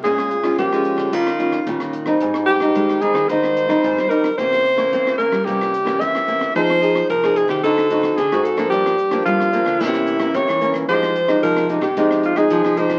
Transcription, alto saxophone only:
X:1
M:4/4
L:1/16
Q:1/4=111
K:Fm
V:1 name="Alto saxophone"
A4 G4 F4 z4 | z2 G4 A2 c6 B2 | c6 B2 G4 =e4 | c4 B2 A G =A4 _A2 =A2 |
G4 F4 =E4 d4 | c4 B2 z G3 F A3 c2 |]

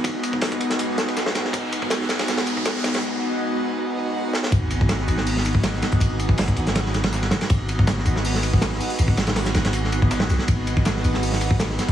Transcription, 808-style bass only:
X:1
M:4/4
L:1/8
Q:1/4=161
K:G#m
V:1 name="808-style bass" clef=bass
z8 | z8 | z8 | G,,,3 G,,,4 z |
G,,,3 G,,,4 z | G,,,3 G,,,4 z | G,,,3 G,,,4 B,,, | G,,,3 G,,,4 z |]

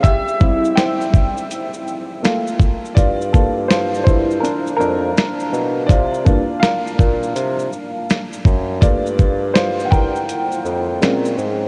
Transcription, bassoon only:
X:1
M:4/4
L:1/16
Q:"Swing 16ths" 1/4=82
K:Gdor
V:1 name="Bassoon" clef=bass
z16 | G,,6 G,,2 z2 F,,2 z2 =B,,2 | C,2 G,, z3 B,,2 C,2 z4 ^F,,2 | G,,6 G,,2 z2 F,,2 B,,2 _A,,2 |]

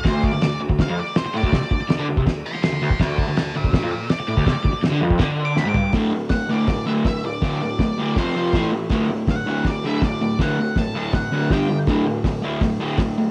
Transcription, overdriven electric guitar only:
X:1
M:4/4
L:1/16
Q:1/4=162
K:Dmix
V:1 name="Overdriven electric guitar" clef=bass
D,,3 D,, D,,2 D,, D,, D,, =F,, z4 A,, D,, | C, z D,, z D,, D, D,, C, D,,2 z2 D,, D,, D,, z | D,,3 D,, D,,2 D,, D,, D,, =F,, z4 A,, D,, | C, z D,, z D,, D, =F,,2 D,4 D,, ^G,, =G,,2 |
[D,,A,,D,]2 [D,,A,,]2 [D,,A,,]2 [D,,A,,D,]2 [D,,A,,]2 [D,,A,,D,]2 [D,,A,,]2 [D,,A,,]2 | [D,,A,,D,]2 [D,,A,,]2 [D,,A,,]2 [D,,A,,D,]2 [=F,,C,=F,]2 [F,,C,F,]2 [A,,E,A,]2 [A,,E,]2 | [D,,A,,D,]2 [D,,A,,]2 [D,,A,,]2 [D,,A,,D,]2 [D,,A,,]2 [D,,A,,D,]2 [D,,A,,]2 [D,,A,,]2 | [D,,A,,D,]2 [D,,A,,]2 [D,,A,,]2 [D,,A,,D,]2 [D,,A,,]2 [D,,A,,D,]2 [G,,D,G,]2 [G,,D,]2 |
[D,,A,,D,]2 [D,,A,,]2 [D,,A,,]2 [D,,A,,D,]2 [D,,A,,]2 [D,,A,,D,]2 [D,,A,,]2 [D,,A,,]2 |]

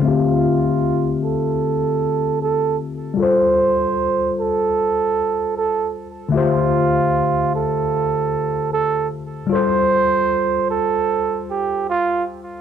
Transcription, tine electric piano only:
X:1
M:4/4
L:1/8
Q:"Swing 16ths" 1/4=76
K:Dm
V:1 name="Tine electric piano"
[D,A,CFGe]8 | [G,FAc]8 | [D,A,FGce]8 | [G,FAc]8 |]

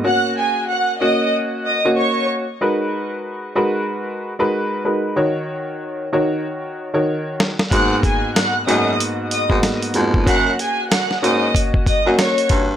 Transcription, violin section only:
X:1
M:4/4
L:1/16
Q:"Swing 16ths" 1/4=94
K:G#m
V:1 name="Violin section"
[ff']2 [Gg]2 [ff']2 [dd']2 z2 [dd'] z [cc']2 z2 | z16 | z16 | [ff']2 [Gg]2 [ff']2 [dd']2 z2 [dd'] z4 z |
[ff']2 [Gg]2 [ff']2 [dd']2 z2 [dd'] z [cc']2 z2 |]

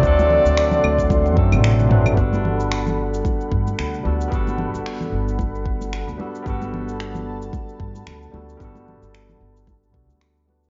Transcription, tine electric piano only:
X:1
M:4/4
L:1/8
Q:"Swing 16ths" 1/4=112
K:G
V:1 name="Tine electric piano"
[F,A,CDA]4- [F,A,CDA] [F,A,CDA]2 [F,A,CDB] | [G,B,DFA]6- [G,B,DFA] [G,B,DFA] | [G,B,DFA]6- [G,B,DFA] [G,B,DFA] | [G,B,DFA]6- [G,B,DFA] [G,B,DFA] |
[G,B,DFA]4- [G,B,DFA] [G,B,DFA]2 [G,B,DFB] |]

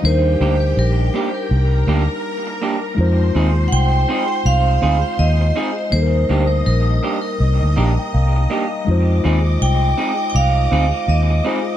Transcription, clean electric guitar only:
X:1
M:4/4
L:1/8
Q:"Swing 16ths" 1/4=82
K:Eb
V:1 name="Clean electric guitar"
z [B,DG] z [B,DG] z [B,DG] z [B,DG] | z [CEA] z [CEA] z [CEA] z [CEA] | z [B,DG] z [B,DG] z [B,DG] z [B,DG] | z [CEA] z [CEA] z [CEA] z [CEA] |]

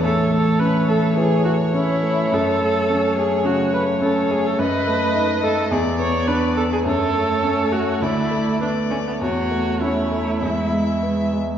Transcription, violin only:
X:1
M:4/4
L:1/8
Q:1/4=104
K:Alyd
V:1 name="Violin"
c8- | [K:F#m] c8 | ^d4 =d4 | c4 d2 d2 |
c2 c2 e3 z |]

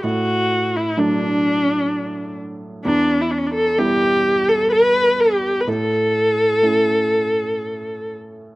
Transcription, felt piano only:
X:1
M:3/4
L:1/8
Q:1/4=64
K:Amix
V:1 name="Felt piano"
A,,2 [F,A,D]4 | E,,2 [G,B,E]4 | A,,2 [A,CE]4 |]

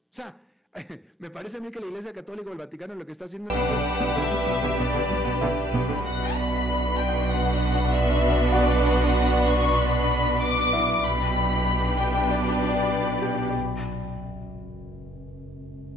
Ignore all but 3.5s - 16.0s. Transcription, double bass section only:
X:1
M:4/4
L:1/16
Q:1/4=96
K:Glyd
V:1 name="Double bass section" clef=bass
B,,, z3 B,,, z B,,, z B,,, z B,,, z B,,, z B,,, z | B,,,16- | B,,,16 | B,,,16 |
z16 |]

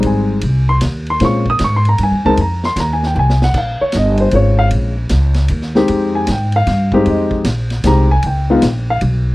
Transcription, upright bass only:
X:1
M:3/4
L:1/8
Q:"Swing" 1/4=154
K:Fm
V:1 name="Upright bass" clef=bass
A,,,2 C,,2 E,,2 | B,,2 A,,2 (3G,, F,, D,, | F,,2 E,,2 C,,2 | B,,, z G,,,2 A,,,2 |
B,,,2 D,,2 E,,2 | F,,2 A,,2 G,,2 | F,,2 B,,,2 C,,2 | D,,2 B,,,2 _C,,2 |]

